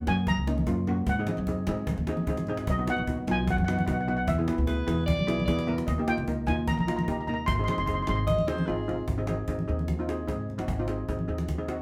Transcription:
0.07 F#2 A#3 C#4 F#4 G#5, cajon slap, low conga
0.18 cajon slap
0.27 A#5, cajon bass, high conga
0.37 C#2
0.47 A#3 C#4 D#4, cajon slap
0.58 cajon slap, high conga
0.67 F#2 A#3 C#4 F4, cajon bass
0.87 A#3 C#4 F#4, cajon slap, low conga
0.97 cajon slap
1.06 G#2 F#5, cajon bass
1.19 C4 D#4 G#4
1.27 C4 D#4 G#4, cajon slap, high conga
1.37 F#2, cajon slap, low conga
1.47 C4 D#4 G#4, cajon bass
1.67 G#2 C4 D#4 G#4, cajon slap, low conga
1.77 cajon slap
1.87 cajon bass, high conga
1.97 D#2, high conga
2.07 C4 D#4 G#4, cajon slap
2.17 cajon slap, high conga
2.27 G#2 C4 D#4 G#4, cajon bass
2.37 cajon slap, high conga
2.47 C4 D#4 G#4, cajon slap, low conga
2.57 cajon slap
2.67 B1 D#5, cajon bass
2.78 B3 D#4 F#4
2.87 B3 D#4 F#4 F#5, cajon slap
2.97 A#1, cajon slap, low conga
3.07 B3 D#4 F#4, cajon bass
3.27 B1 B3 D#4 F4, cajon slap, low conga
3.31 G#5
3.38 cajon slap
3.48 F#5, cajon bass, high conga
3.57 F#2 F#5, high conga
3.64 B3 D#4 F#4 F#5, cajon slap
3.72 F#5
3.78 F#5, cajon slap, high conga
3.85 B1 B3 D#4 F#4 F#5, cajon bass
3.92 F#5
4.01 F#5
4.07 B3 D#4 F#4 F#5, cajon slap, low conga
4.17 F#5, cajon slap
4.27 E2 E5, cajon bass
4.38 B3 E4 G#4
4.48 B3 E4 B4, cajon slap
4.58 D2, cajon slap, low conga
4.67 B3 E4 G#4 B4, cajon bass
4.87 E2 B3 E4 G#4, cajon slap, low conga
4.98 cajon slap
5.06 D5, cajon bass, high conga
5.17 B1, high conga
5.27 B3 E4 G#4, cajon slap
5.39 cajon slap, high conga
5.46 E2 B3 E4 G#4 D5, cajon bass
5.59 cajon slap
5.67 B3 E4 A#4, cajon slap, low conga
5.78 cajon slap
5.87 D#2 D#5, cajon bass
5.98 A#3 D#4 G4
6.08 A#3 D#4 F4 G5, cajon slap
6.17 C#2, cajon slap, low conga
6.28 A#3 D#4 A#4, cajon bass
6.46 D#2 A#3 D#4 F4 G#5, cajon slap, low conga
6.58 cajon slap
6.68 A#5, cajon bass, high conga
6.74 A#1 A#5
6.79 A#5, high conga
6.87 A#3 D#4 F4 A#5, cajon slap
6.96 A#5, cajon slap, high conga
7.04 A#5
7.08 D#2 A#3 D#4 G4 A#5, cajon bass
7.21 A#5
7.27 A#3 D#4 A#4 A#5, cajon slap, low conga
7.34 A#5
7.39 cajon slap
7.46 G#1 C6, cajon bass
7.55 C4 D#4 G#4 C6
7.64 C6, high conga
7.68 C4 D#4 G#4 C6, cajon slap
7.78 F#1 C6, cajon slap, low conga
7.86 C4 D#4 G#4 C6, cajon bass
7.94 C6
8.02 C6
8.07 G#1 C4 D#4 G#4 C6, cajon slap, low conga
8.15 C6, cajon slap
8.27 D#5, cajon bass, high conga
8.38 D#2, high conga
8.48 C4 D#4 G#4 C5, cajon slap
8.58 cajon slap, high conga
8.67 G#1 C4 D#4 F4 G#4, cajon slap
8.88 C4 D#4 F4, cajon slap, low conga
8.98 cajon slap
9.07 G#1, cajon bass
9.18 C4 D#4 G#4
9.27 C4 D#4 G#4, cajon slap, high conga
9.38 cajon slap
9.48 G#1 C4 D#4 G#4, cajon bass
9.59 high conga
9.68 D#2 C4 D#4 G#4, cajon slap, low conga
9.78 cajon slap, high conga
9.88 cajon bass, cajon slap, high conga
9.99 C4 D#4 F4
10.09 C4 D#4 G#4, cajon slap
10.19 cajon slap
10.27 G#2 C4 D#4 G#4, cajon bass, low conga
10.49 cajon slap, low conga
10.58 D#2 C4 D#4 F#4, cajon slap
10.68 G#1, cajon bass
10.79 C4 D#4 F4
10.88 C4 D#4 G#4, cajon slap
10.98 cajon slap
11.08 G#1 C4 D#4 G#4, cajon bass
11.19 high conga
11.28 D#2 C4 D#4 G#4, cajon slap
11.38 cajon slap, high conga
11.48 cajon bass, cajon slap, high conga
11.58 C4 D#4 G#4
11.68 C4 D#4 F#4, cajon slap

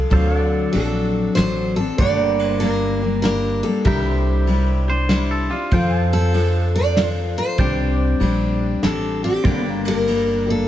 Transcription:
Already playing: F3 C4 F4 A4 C5 F5
0.10 D2 D3 F#3 C4 D4 A4 C5, kick, ride
0.15 F5
0.35 D5 F#5
0.73 A#1 F#3 C4 D4 A4, ride
1.35 A1 F#3 C4 D4 A4 C5, snare, ride
1.76 C4 D4 A4
1.98 G1 G2 D3 G3 A3 A#3 D4 G4 D5 F#5, kick, ride
2.19 A#3 G5
2.39 ride
2.47 C5
2.60 G3 A#3 D4 A#4, ride
2.64 G4
3.02 G3 A#3 D4 G4
3.22 G3 A#3 D4 G4 A#4, snare, ride
3.63 G3 A#3 D4 G4 A4
3.85 C2 C3 G3 D4 E4 G4 A#4 E5 G5, kick, ride
4.11 C5
4.47 G3 D4 E4 G4, ride
4.87 D4 E4 G4 C5
5.09 G3 D4 E4 G4, snare, ride
5.31 A4
5.50 D4 E4 F4 G4
5.71 F2 F3 C4 F4 A4 C5 F5 G5, kick, ride
5.99 A5
6.12 A4, ride
6.33 F3 C4 F4 A4, ride
6.75 D5
6.95 F3 C4 F4 A4 C5, snare, ride
7.38 C5
7.58 C2 C3 G3 C4 D4 G4 C5 D5 G5, kick, ride
8.20 A#1 G3 C4 D4 G4, ride
8.83 A1 G3 C4 D4 G4 A4, snare, ride
9.23 C4 D4 G4
9.44 G1 G2 D3 G3 A#3 C4 D4 G4 D5 G5, kick, ride
9.69 A#3
9.85 A#4, ride
10.07 G3 A#3 D4 G4, ride
10.46 G3 A#3 D4 G4 A4

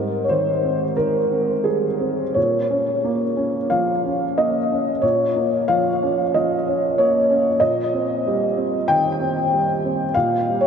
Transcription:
Already playing: G#2 G3 C4 A#4
0.24 C#5
0.29 D#3 C5
0.64 C4
0.97 D#3 A#4
1.32 C4
1.64 G3 G#4
2.00 C4
2.34 A#2 C#5
2.70 C#4
3.04 A#3
3.37 C#4
3.70 F3 F5
4.05 C#4
4.38 A#3 D#5
4.72 C#4
5.02 A#2 C#5
5.36 A#3
5.68 F3 F5
6.03 C#4
6.34 F3 D#5
6.67 C#4
6.98 A#3 C#5
7.30 C#4
7.60 A#2 D#5
7.93 C4
8.27 G3
8.57 C4
8.88 D#3 G5
9.20 C4
9.53 G3
9.84 C4
10.14 A#2 F5
10.48 G3
10.61 C#5

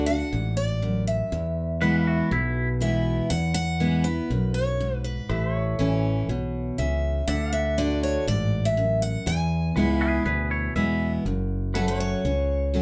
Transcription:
Already playing: D2 D5 F#5
0.06 D4 F#4 F#5
0.33 A1 G#2
0.57 D5
0.82 F#2
1.07 E5
1.32 E2
1.81 E3 G#3 B3 E4 B4 F#5
2.07 F#4 E5
2.31 B1 B2 E4
2.80 E3 G#3 B3 E4 E5
3.30 E2 F#5
3.54 F#5
3.80 E3 G#3 B3 E4
4.04 B3 E4 B4
4.30 B1 F#2
4.54 C#5
4.80 G#2
5.04 B4
5.29 A1 A2 B4 E5
5.54 C#5
5.79 A1 E3 A3 C#4 E4
6.29 B1 B2
6.78 C#2 C#3 E5
7.28 D2 D3 D5 E5 F#5
7.53 E5 F#5
7.78 D3 A3 D4 F#4 D5
8.03 C#5
8.27 A1 G#2 D5
8.65 E5
8.77 F#2
9.02 F#5
9.26 E2 G#5
9.76 C#2 E3 G#3 B3 E4 B4 F#5
10.01 G#4 B4 E5
10.25 D2 B2 G#4 B4
10.50 E4 C#5
10.76 E2 E3 G#3 B3 E4 E5
11.25 F#1 F#2
11.74 F#3 A3 C#4 F#4 A4 B4 F#5
11.88 B4
11.99 C#5
12.25 C#2 C#3
12.74 F#3 A3 C#4 F#4

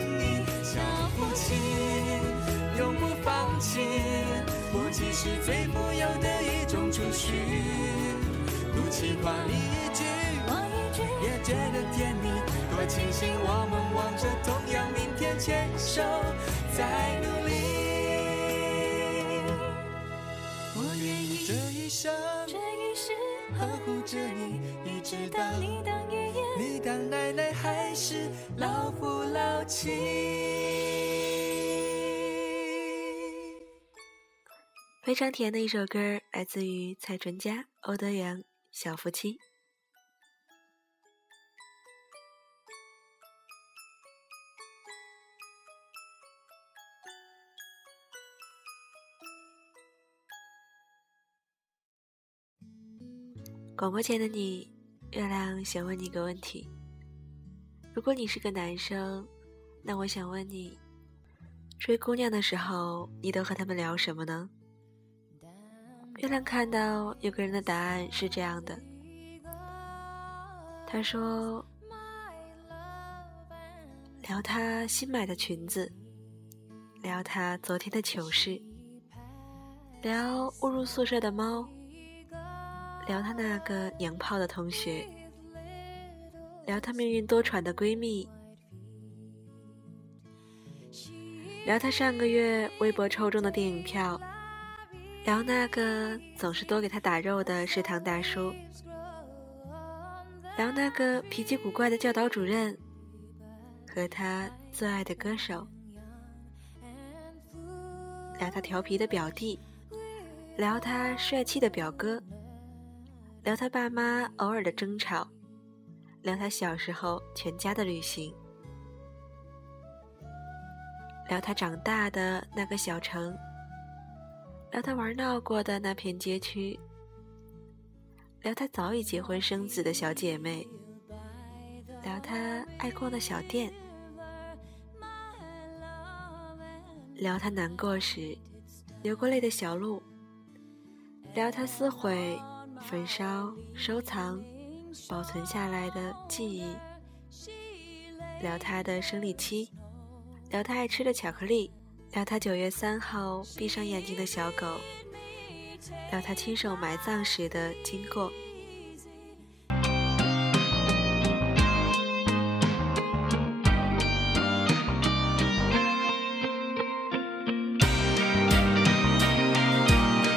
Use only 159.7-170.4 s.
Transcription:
Already playing: C2 C3 G3 C4
159.83 C3 G3 C5 G5, closed hi-hat
160.18 C3 G3 D#4 F5, closed hi-hat
160.53 C3 G3 C5 D#5, snare, closed hi-hat
160.72 A#1
160.86 C3 G3 G4, closed hi-hat
161.22 C3 G3 C4, closed hi-hat
161.41 A1
161.57 G#1 G#3 A#3 D#4 C5, kick, closed hi-hat
161.91 G#3 A#3 C5, closed hi-hat
162.26 G#2 G#3 A#3 D#4, closed hi-hat
162.61 G#3 A#3 C5, snare, closed hi-hat
162.79 D#2
162.96 G#3 A#3 G#4, closed hi-hat
163.14 D2
163.29 G#3 A#3, closed hi-hat
163.33 A#3
163.65 G1 G3 D#4 G4, kick, closed hi-hat
163.98 G3 D#4 A#4 G5, closed hi-hat
164.34 G2 G3 A#3 D#4 F5, closed hi-hat
164.67 G3 D#4 A#4 D#5, snare, closed hi-hat
164.88 C2
165.03 G3 D#4 D5, closed hi-hat
165.38 G3 D#4 A#4, closed hi-hat
165.57 G1
165.72 A#3 C4 F4 C5
166.08 A#3 C4 A#4
166.43 A#3 C4
166.77 A#3 C4 A#4
167.12 A#3 C4 F4
167.48 A#3 C4
167.81 C2 C3 G3 A#3 D#4 G4 A#4 D#5 G5 C6, kick, crash, ride, tambourine
168.17 C3 G3 A#3 D#4 G4 A#4, ride, tambourine
168.35 G2
168.49 C3 G3 A#3 D#4 G4 F5, kick, ride, tambourine
168.53 A#4
168.77 D5
168.85 C3 G3 A#3 D#4 G4 A#4 D#5, snare, ride
169.04 C2
169.19 C3 G3 A#3 D#4 G4 A#4, ride, tambourine
169.37 C3
169.54 C3 G3 A#3 D#4 G4 A#4 F5, ride
169.72 tambourine
169.87 A#2 C3 G3 G4 D#5 F5, kick, ride, tambourine
169.91 A#3 D#4 A#4
170.22 C3 G3 A#3 D#4 G4 A#4, ride, tambourine

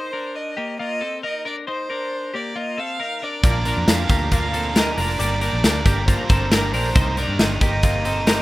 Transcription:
Already playing: D#4 C5
0.13 D4 A#4
0.35 D#5
0.57 A#3 G4
0.79 A#3 F4 D#5
1.01 C4 A4
1.23 D#4 A#4 D#5
1.45 D4 A#4 D5
1.67 D#4 C5
1.90 D4 A#4
2.34 A#3 G4 D5
2.56 A#3 F4 D#5
2.78 C4 A4 F5
3.00 D#4 A#4
3.22 D4 A#4 D5
3.43 A#1 A#2 D3 F3 A#3 D4 F4 A#4 D5, kick, closed hi-hat, tambourine
3.65 F3 A#3 D4 F4 A#4, closed hi-hat, tambourine
3.77 F2
3.87 F2 F3 A#3 D4 F4 A#4 F5, snare, closed hi-hat, tambourine
4.09 D2 F3 A#3 D4 F4 G4 A#4, kick, closed hi-hat, tambourine
4.31 A#2 D3 F3 A#3 D4 F4 A#4 F5, kick, snare, closed hi-hat, tambourine
4.53 F3 A#3 C4 D4 F4 A4 A#4, closed hi-hat, tambourine
4.75 F3 A#3 D4 F4 A#4 D#5, snare, closed hi-hat, tambourine
4.91 D#5
4.97 F1 F3 A#3 D4 F4 A#4 D5, open hi-hat, tambourine
5.19 G1 G2 D3 G3 A#3 D4 G4 A#4 D5, closed hi-hat
5.41 G3 A#3 D4 G4 A#4, closed hi-hat, tambourine
5.53 A#1
5.63 D2 G3 A#3 D4 G4 A#4, snare, closed hi-hat, tambourine
5.86 G1 G3 A#3 D4 G4 A#4, kick, closed hi-hat, tambourine
6.08 G2 D3 G3 A#3 D4 F4 G4 A#4 C5, kick, snare, closed hi-hat, tambourine
6.29 G1 G3 A#3 C4 D4 G4 A4 A#4, kick, closed hi-hat, tambourine
6.51 G3 A#3 D4 G4 A#4, snare, closed hi-hat, tambourine
6.73 A#1 G3 A#3 D4 G4 A#4 C5, open hi-hat, tambourine
6.95 C2 C3 G3 A#3 C4 D#4 G4 A#4 C5, kick, closed hi-hat
7.17 A#3 C4 D4 D#4 G4 A#4 D5, closed hi-hat, tambourine
7.28 G2
7.39 G1 G3 A#3 C4 D#4 G4 A#4 D#5, snare, closed hi-hat, tambourine
7.61 G1 A#3 C4 D#4 G4 A#4 D#5, kick, closed hi-hat, tambourine
7.83 C3 G3 A#3 C4 D#4 F4 G4 A#4, kick, closed hi-hat, tambourine
8.05 A#3 C4 D#4 G4 A4 A#4, closed hi-hat, tambourine
8.27 G3 A#3 C4 D#4 G4 A#4, snare, closed hi-hat, tambourine

